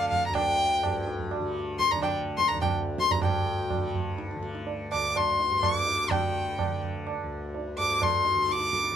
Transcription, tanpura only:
0.00 0.29 D2 medium
0.00 0.85 G2 medium
0.00 1.40 D3 medium
0.29 2.53 D2 medium
0.85 3.10 G2 medium
1.40 1.98 D3 medium
1.98 3.78 D3 medium
2.54 4.93 D2 medium
3.10 3.24 G2 medium
3.24 5.50 G2 medium
3.78 4.36 D3 medium
4.36 6.09 D3 medium
4.93 7.23 D2 medium
5.50 7.78 G2 medium
6.09 6.66 D3 medium
6.66 8.35 D3 medium
7.23 8.95 D2 medium
7.79 8.95 G2 medium
8.35 8.91 D3 medium
8.91 8.95 D3 medium

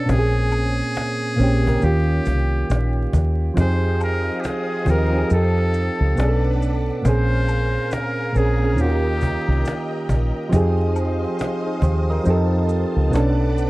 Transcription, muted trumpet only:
0.00 0.12 A4 loud
0.10 1.85 G#4 loud
1.84 3.14 G4 loud
3.60 3.99 C5 loud
4.03 4.42 A#4 loud
4.40 4.48 G4 medium
4.46 4.91 G#4 medium
4.90 5.32 A#4 medium
5.33 6.58 A4 medium
7.06 7.94 C5 loud
7.93 8.38 A#4 medium
8.37 8.82 G#4 medium
8.81 10.10 G4 loud

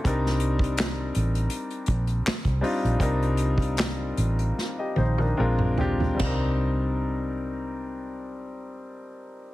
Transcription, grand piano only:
0.04 1.40 G3 medium
0.04 1.40 C4 medium
0.04 1.41 D4 medium
0.04 1.41 D#4 medium
0.04 1.42 A#4 medium
2.61 2.97 G3 medium
2.61 2.97 C4 medium
2.61 2.97 D4 medium
2.61 2.98 D#4 medium
2.61 2.98 F4 medium
2.99 4.44 G3 medium
2.99 4.45 C4 medium
2.99 4.45 D4 medium
2.99 4.46 D#4 medium
2.99 4.46 A#4 medium
4.79 4.96 G4 soft
4.79 4.96 D#5 soft
4.98 5.18 D#4 soft
4.98 5.18 C5 medium
5.20 5.37 D4 soft
5.20 5.38 A#4 medium
5.37 5.75 G#3 medium
5.37 5.76 C4 medium
5.37 5.76 D4 medium
5.37 5.76 F4 medium
5.37 5.77 A#4 medium
5.78 6.17 G#3 medium
5.78 6.16 C4 medium
5.78 6.18 D4 medium
5.78 6.18 F4 medium
5.78 6.19 G4 medium
6.15 9.37 G3 medium
6.15 9.39 C4 medium
6.21 9.43 D4 medium
6.21 9.46 D#4 medium
6.27 9.49 A#4 medium

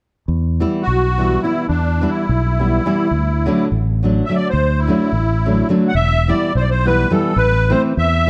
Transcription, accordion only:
0.82 1.42 F#4 medium
1.42 1.66 E4 medium
1.68 2.10 D4 medium
2.08 3.66 E4 medium
4.25 4.36 E5 medium
4.36 4.48 D5 medium
4.50 4.80 C5 medium
4.79 5.68 E4 medium
5.88 5.95 F#5 medium
5.95 6.30 E5 loud
6.28 6.53 D5 medium
6.56 6.64 C5 medium
6.62 6.70 D5 medium
6.70 6.86 C5 medium
6.86 7.12 B4 loud
7.11 7.37 A4 medium
7.37 7.71 B4 loud
7.70 7.82 C5 medium
7.98 8.29 E5 loud

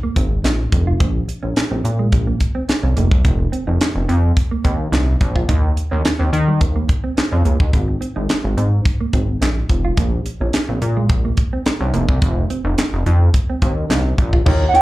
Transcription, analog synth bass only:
0.16 0.40 G#1 medium
0.44 0.67 A#1 medium
0.72 0.96 F1 loud
1.00 1.24 A#1 medium
1.43 1.54 A#1 medium
1.71 1.82 A#1 medium
1.85 2.08 A#2 medium
2.12 2.36 A#1 medium
2.83 2.94 C2 medium
2.97 3.09 F1 loud
3.11 3.22 C2 medium
3.25 3.48 F1 loud
3.67 3.78 F1 medium
3.95 4.06 F1 medium
4.09 4.32 F2 loud
4.65 4.88 D#2 medium
4.92 5.16 C2 medium
5.21 5.44 A#1 loud
5.49 5.72 D#2 loud
5.92 6.03 D#2 medium
6.20 6.31 D#2 medium
6.33 6.62 D#3 loud
6.61 6.84 D#2 medium
7.32 7.43 F2 medium
7.45 7.58 C#2 medium
7.60 7.71 D#2 medium
7.73 7.97 G#1 loud
8.16 8.27 G#1 medium
8.44 8.55 G#1 medium
8.57 8.81 G#2 medium
9.13 9.37 G#1 medium
9.41 9.65 A#1 medium
9.69 9.93 F1 medium
9.97 10.21 A#1 loud
10.41 10.52 A#1 medium
10.68 10.79 A#1 medium
10.82 11.05 A#2 medium
11.10 11.33 A#1 medium
11.80 11.92 C2 medium
11.93 12.06 F1 loud
12.09 12.20 C2 medium
12.22 12.45 F1 loud
12.65 12.76 F1 loud
12.93 13.04 F1 medium
13.06 13.29 F2 loud
13.62 13.85 D#2 medium
13.90 14.13 C2 medium
14.18 14.42 A#1 loud
14.46 14.70 D#2 medium

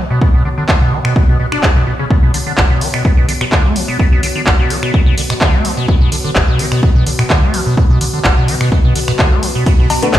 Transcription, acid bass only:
0.10 0.20 B2 medium
0.21 0.28 B2 medium
0.34 0.43 B2 medium
0.45 0.49 D3 medium
0.58 0.64 D3 medium
0.69 0.73 D3 medium
0.81 0.94 B2 medium
0.92 0.99 E3 medium
1.05 1.14 B2 medium
1.16 1.23 B2 medium
1.28 1.38 B2 medium
1.40 1.46 B2 medium
1.52 1.65 D4 loud
1.63 1.67 B2 medium
1.76 1.85 B2 medium
1.87 1.94 B2 medium
1.99 2.05 C#3 medium
2.10 2.17 B2 medium
2.23 2.32 B2 medium
2.34 2.38 D3 medium
2.46 2.53 D3 medium
2.58 2.62 B1 loud
2.70 2.83 B2 medium
2.81 2.88 E3 medium
2.94 3.03 B2 medium
3.05 3.12 B2 medium
3.17 3.27 B2 medium
3.28 3.33 D3 medium
3.41 3.45 B2 loud
3.52 3.66 D3 medium
3.65 3.77 A3 medium
3.76 3.83 E3 medium
3.88 3.97 B2 medium
3.99 4.06 B2 medium
4.12 4.21 B2 medium
4.23 4.27 D3 medium
4.36 4.42 D3 medium
4.47 4.51 B1 medium
4.59 4.72 B2 medium
4.70 4.77 E3 medium
4.83 4.92 B2 medium
4.94 5.01 B2 medium
5.06 5.16 B2 medium
5.18 5.22 D3 medium
5.30 5.34 B2 loud
5.41 5.55 D3 medium
5.54 5.66 A3 medium
5.65 5.72 E3 medium
5.77 5.86 B2 medium
5.88 5.95 B2 medium
6.01 6.10 B2 medium
6.12 6.16 D3 medium
6.24 6.31 D3 medium
6.35 6.40 B1 loud
6.48 6.61 B2 medium
6.59 6.66 E3 medium
6.72 6.81 B2 medium
6.83 6.90 B2 medium
6.95 7.05 B2 medium
7.06 7.11 D3 medium
7.19 7.23 B2 loud
7.30 7.44 D3 medium
7.43 7.55 A3 medium
7.54 7.61 E3 medium
7.66 7.75 B2 medium
7.77 7.84 B2 medium
7.90 7.99 B2 medium
8.01 8.05 D3 medium
8.13 8.20 D3 medium
8.25 8.29 B1 loud
8.37 8.50 B2 medium
8.48 8.55 E3 medium
8.61 8.70 B2 medium
8.72 8.79 B2 medium
8.84 8.94 B2 medium
8.96 9.00 D3 medium
9.08 9.12 B2 loud
9.19 9.33 D3 medium
9.32 9.44 A3 medium
9.43 9.50 E3 medium
9.55 9.64 B2 medium
9.66 9.73 B2 medium
9.79 9.88 B2 medium
9.90 9.94 D3 medium
10.03 10.09 D3 medium
10.14 10.18 B1 loud

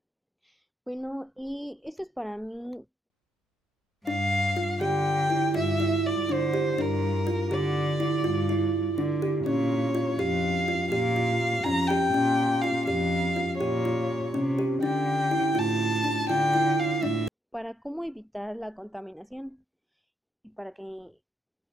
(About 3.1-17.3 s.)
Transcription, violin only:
4.07 4.77 F5 medium
4.82 5.51 G5 medium
5.57 6.08 E5 medium
6.06 6.34 D5 medium
6.33 6.82 C5 medium
6.81 7.55 A#4 medium
7.53 8.98 D5 medium
9.46 10.20 C#5 medium
10.19 10.90 F5 medium
10.90 11.65 F5 medium
11.64 11.89 A#5 medium
11.87 12.63 G5 medium
12.61 12.85 F5 medium
12.86 13.56 F5 medium
13.58 14.53 C#5 medium
14.82 15.60 G5 medium
15.58 16.28 A5 medium
16.29 16.81 G5 medium
16.80 17.03 F5 medium
17.02 17.28 E5 medium

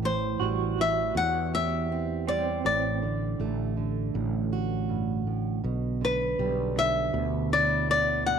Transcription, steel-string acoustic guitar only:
0.00 1.15 A2 medium
0.00 0.77 E3 medium
0.00 0.41 G3 soft
0.42 2.28 G3 soft
0.78 2.61 E3 medium
1.16 2.65 E2 medium
1.54 2.61 G4 medium
1.92 2.61 C4 medium
2.29 2.66 G3 medium
2.65 3.02 A2 medium
3.02 3.76 D3 medium
3.41 5.61 A3 soft
3.77 6.00 D3 medium
4.14 5.26 A2 medium
4.53 5.60 F#4 medium
4.89 5.27 G2 medium
5.27 5.63 A2 medium
5.64 6.02 B2 medium
6.01 6.75 D3 medium
6.40 8.27 G3 medium
6.76 8.38 D3 medium
7.13 8.38 B2 medium
7.53 8.38 E4 medium
7.90 8.38 B3 medium
8.28 8.38 G3 medium

